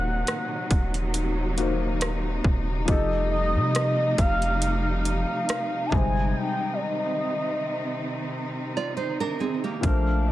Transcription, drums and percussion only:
0.27 cross-stick loud
0.27 closed hi-hat medium
0.71 kick medium
0.71 closed hi-hat medium
0.94 closed hi-hat soft
1.14 closed hi-hat medium
1.58 closed hi-hat medium
2.01 cross-stick loud
2.01 closed hi-hat medium
2.44 kick medium
2.88 kick loud
2.88 closed hi-hat medium
3.75 cross-stick loud
3.75 closed hi-hat medium
4.18 kick medium
4.18 closed hi-hat medium
4.42 closed hi-hat soft
4.62 closed hi-hat medium
5.05 closed hi-hat medium
5.49 cross-stick loud
5.49 closed hi-hat medium
5.92 kick medium
9.83 kick loud
9.83 closed hi-hat medium

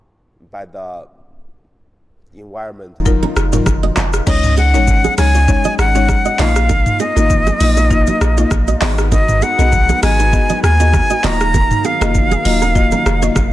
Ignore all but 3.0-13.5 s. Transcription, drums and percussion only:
3.06 kick loud
3.06 shaker medium
3.23 high conga medium
3.36 cross-stick loud
3.36 shaker medium
3.53 mid tom medium
3.53 shaker medium
3.66 kick medium
3.66 cross-stick loud
3.66 high conga medium
3.66 low conga medium
3.66 shaker medium
3.97 clap medium
3.97 high conga medium
3.97 low conga medium
3.97 shaker medium
4.13 cross-stick medium
4.13 shaker medium
4.27 kick loud
4.27 crash loud
4.27 low conga medium
4.27 shaker medium
4.44 mid tom medium
4.44 shaker medium
4.57 shaker soft
4.74 shaker medium
4.87 kick loud
4.87 shaker medium
5.04 high conga medium
5.04 shaker soft
5.18 cross-stick loud
5.18 open hi-hat medium
5.18 high conga medium
5.18 shaker medium
5.35 shaker medium
5.48 kick loud
5.48 shaker medium
5.64 high conga medium
5.64 shaker medium
5.79 cross-stick loud
5.79 shaker medium
5.95 shaker medium
6.08 kick loud
6.08 cross-stick loud
6.08 high conga medium
6.08 low conga medium
6.08 shaker medium
6.25 shaker medium
6.39 clap medium
6.39 open hi-hat medium
6.39 high conga medium
6.39 low conga medium
6.56 cross-stick medium
6.56 shaker medium
6.69 kick loud
6.69 low conga medium
6.69 shaker medium
6.86 mid tom loud
6.86 shaker medium
6.99 shaker medium
7.17 shaker medium
7.30 kick medium
7.30 shaker medium
7.47 high conga medium
7.47 shaker soft
7.60 open hi-hat medium
7.60 high conga medium
7.60 shaker medium
7.77 shaker medium
7.91 kick loud
7.91 shaker medium
8.07 high conga medium
8.07 shaker medium
8.21 cross-stick loud
8.21 shaker medium
8.37 shaker medium
8.51 kick medium
8.51 cross-stick loud
8.51 high conga medium
8.51 low conga medium
8.51 shaker medium
8.67 shaker medium
8.82 clap medium
8.82 open hi-hat medium
8.82 high conga medium
8.82 low conga medium
8.98 cross-stick medium
8.98 shaker medium
9.12 kick loud
9.12 low conga medium
9.12 shaker medium
9.28 mid tom loud
9.28 shaker medium
9.42 shaker medium
9.59 shaker medium
9.72 kick loud
9.72 shaker medium
9.89 high conga medium
9.89 shaker medium
10.03 cross-stick loud
10.03 open hi-hat medium
10.03 high conga medium
10.03 shaker medium
10.19 shaker medium
10.33 kick loud
10.33 shaker medium
10.49 high conga medium
10.49 shaker medium
10.64 cross-stick loud
10.64 shaker medium
10.80 shaker medium
10.93 kick medium
10.93 cross-stick loud
10.93 high conga medium
10.93 low conga medium
10.93 shaker medium
11.10 shaker medium
11.24 clap medium
11.24 open hi-hat medium
11.24 high conga medium
11.24 low conga medium
11.41 cross-stick medium
11.41 shaker medium
11.54 kick loud
11.54 low conga medium
11.54 shaker medium
11.71 mid tom loud
11.71 shaker medium
11.84 shaker medium
12.02 cross-stick loud
12.02 shaker soft
12.15 kick loud
12.15 shaker medium
12.31 high conga medium
12.31 shaker soft
12.45 open hi-hat medium
12.45 high conga medium
12.62 shaker medium
12.75 kick loud
12.75 shaker medium
12.91 high conga medium
12.91 shaker medium
13.06 cross-stick loud
13.06 shaker medium
13.22 shaker medium
13.36 kick medium
13.36 cross-stick loud
13.36 high conga medium
13.36 low conga medium
13.36 shaker medium

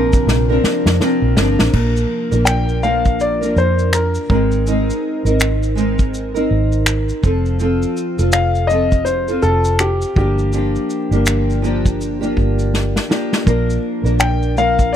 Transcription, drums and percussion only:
0.13 kick medium
0.13 shaker medium
0.28 snare medium
0.64 snare medium
0.86 snare medium
1.01 snare medium
1.37 snare loud
1.59 snare medium
1.73 kick loud
1.73 crash medium
1.97 shaker soft
2.32 shaker soft
2.46 finger snap medium
2.46 shaker medium
2.69 shaker soft
2.83 shaker soft
3.05 kick medium
3.05 shaker soft
3.20 shaker medium
3.43 shaker soft
3.57 shaker soft
3.79 shaker soft
3.93 finger snap medium
3.93 shaker medium
4.15 shaker soft
4.30 kick loud
4.51 shaker soft
4.67 shaker medium
4.90 shaker soft
5.26 shaker soft
5.40 finger snap loud
5.40 shaker medium
5.63 shaker soft
5.78 shaker soft
5.99 kick medium
5.99 shaker soft
6.14 shaker medium
6.36 shaker soft
6.72 shaker soft
6.86 finger snap medium
6.86 shaker medium
7.09 shaker medium
7.24 kick medium
7.24 shaker soft
7.46 shaker soft
7.60 shaker medium
7.82 shaker soft
7.97 shaker soft
8.19 shaker soft
8.32 finger snap loud
8.32 shaker medium
8.55 shaker soft
8.70 shaker soft
8.92 kick medium
8.92 shaker soft
9.06 shaker medium
9.28 shaker soft
9.42 shaker soft
9.64 shaker soft
9.79 finger snap medium
9.79 shaker medium
10.02 shaker medium
10.16 kick medium
10.39 shaker soft
10.53 shaker medium
10.76 shaker soft
10.90 shaker soft
11.12 shaker soft
11.26 finger snap loud
11.26 shaker medium
11.50 shaker soft
11.64 shaker soft
11.86 kick medium
11.86 shaker soft
12.01 shaker medium
12.23 shaker soft
12.37 kick medium
12.59 shaker soft
12.74 snare soft
12.96 snare medium
13.11 snare medium
13.33 snare medium
13.47 kick loud
13.47 shaker medium
13.70 shaker soft
14.06 shaker soft
14.19 finger snap loud
14.19 shaker medium
14.43 shaker soft
14.57 shaker soft
14.79 kick medium
14.79 shaker soft

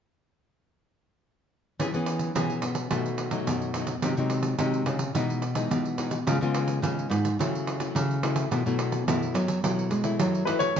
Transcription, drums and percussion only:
1.80 pandeiro medium
1.94 pandeiro soft
2.06 pandeiro medium
2.19 pandeiro medium
2.36 pandeiro medium
2.50 pandeiro soft
2.62 pandeiro medium
2.75 pandeiro medium
2.91 pandeiro medium
3.06 pandeiro soft
3.18 pandeiro medium
3.31 pandeiro medium
3.47 pandeiro medium
3.62 pandeiro soft
3.74 pandeiro medium
3.87 pandeiro medium
4.02 pandeiro medium
4.18 pandeiro soft
4.30 pandeiro medium
4.43 pandeiro medium
4.59 pandeiro medium
4.74 pandeiro soft
4.86 pandeiro medium
4.99 pandeiro medium
5.15 pandeiro medium
5.30 pandeiro soft
5.42 pandeiro medium
5.55 pandeiro medium
5.71 pandeiro medium
5.85 pandeiro soft
5.98 pandeiro medium
6.11 pandeiro medium
6.27 pandeiro medium
6.42 pandeiro soft
6.54 pandeiro medium
6.68 pandeiro medium
6.83 pandeiro medium
6.99 pandeiro soft
7.11 pandeiro medium
7.25 pandeiro medium
7.41 pandeiro medium
7.55 pandeiro soft
7.67 pandeiro medium
7.80 pandeiro medium
7.96 pandeiro medium
8.11 pandeiro soft
8.23 pandeiro medium
8.36 pandeiro medium
8.52 pandeiro medium
8.66 pandeiro soft
8.79 pandeiro medium
8.92 pandeiro medium
9.08 pandeiro medium
9.22 pandeiro soft
9.35 pandeiro medium
9.48 pandeiro medium
9.64 pandeiro medium
9.79 pandeiro soft
9.91 pandeiro medium
10.04 pandeiro medium
10.19 pandeiro medium
10.35 pandeiro soft
10.47 pandeiro medium
10.60 pandeiro medium
10.76 pandeiro medium

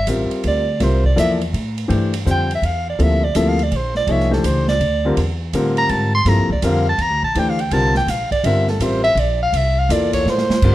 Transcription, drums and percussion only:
0.07 hi-hat pedal medium
0.07 ride medium
0.31 ride soft
0.44 ride medium
0.80 snare soft
0.80 ride medium
1.04 kick medium
1.18 hi-hat pedal medium
1.18 ride medium
1.41 ride soft
1.54 ride medium
1.78 ride soft
1.90 ride medium
2.14 ride medium
2.27 hi-hat pedal medium
2.51 ride soft
2.63 ride medium
3.00 ride medium
3.35 hi-hat pedal medium
3.35 ride medium
3.59 ride soft
3.72 ride medium
3.95 snare soft
4.07 ride medium
4.20 snare soft
4.33 snare soft
4.44 hi-hat pedal medium
4.44 ride medium
4.68 snare medium
4.81 ride medium
5.17 ride medium
5.53 hi-hat pedal soft
5.53 ride medium
5.77 ride soft
5.89 ride medium
6.26 snare soft
6.26 ride medium
6.49 kick medium
6.62 hi-hat pedal medium
6.62 ride medium
6.98 ride medium
7.35 ride medium
7.59 ride soft
7.71 ride medium
7.95 snare soft
8.08 snare soft
8.08 hi-hat pedal medium
8.08 ride medium
8.31 kick medium
8.31 ride soft
8.44 ride medium
8.68 snare soft
8.80 hi-hat pedal medium
8.80 ride medium
9.04 ride soft
9.17 ride medium
9.54 ride medium
9.90 hi-hat pedal medium
9.90 ride medium
10.13 kick soft
10.13 ride medium
10.27 snare soft
10.38 snare medium
10.50 snare medium
10.62 kick medium
10.62 crash medium

